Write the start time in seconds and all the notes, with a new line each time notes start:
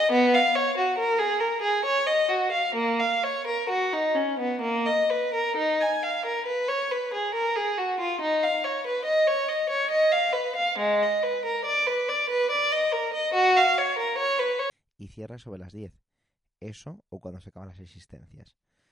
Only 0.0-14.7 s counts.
Already playing: D#5
0.11 B3
0.34 F5
0.56 C#5
0.77 F#4
0.98 A#4
1.19 G#4
1.40 A#4
1.62 G#4
1.85 C#5
2.07 D#5
2.29 F#4
2.51 F5
2.75 A#3
3.00 F5
3.23 C#5
3.47 A#4
3.69 F#4
3.93 D#4
4.15 C#4
4.39 B3
4.61 A#3
4.86 D#5
5.10 B4
5.34 A#4
5.56 D#4
5.81 G#5
6.03 F5
6.26 A#4
6.46 B4
6.68 C#5
6.91 B4
7.13 G#4
7.34 A#4
7.56 G#4
7.77 F#4
8.00 F4
8.21 D#4
8.43 F5
8.64 C#5
8.87 B4
9.05 D#5
9.27 C#5
9.48 D#5
9.69 C#5
9.91 D#5
10.12 F5
10.33 B4
10.56 F5
10.78 G#3
11.03 D#5
11.23 B4
11.45 A#4
11.65 D5
11.87 B4
12.09 D5
12.30 B4
12.51 D5
12.72 D#5
12.92 A#4
13.13 D#5
13.33 F#4
13.57 F5
13.78 C#5
13.98 A#4
14.18 C#5
14.39 B4
14.59 C#5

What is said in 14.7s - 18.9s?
y cierra sobre las 10. Eso o cuando se acaban las existencias.